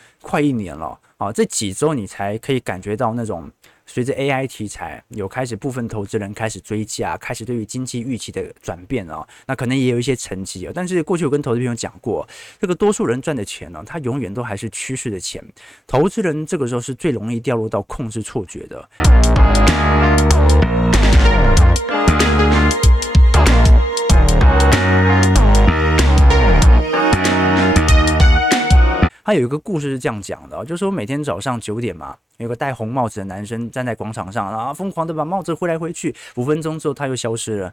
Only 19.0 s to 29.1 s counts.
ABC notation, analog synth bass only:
X:1
M:4/4
L:1/16
Q:"Swing 16ths" 1/4=95
K:Ebdor
V:1 name="Analog synth bass" clef=bass
B,,,2 A,,,2 z4 =D,,2 z2 A,,,4 | F,, z8 z2 =D,, B,,,2 z2 | E,,,2 D,,2 z4 A,,,2 z2 D,,4 | B,,, z12 z3 |]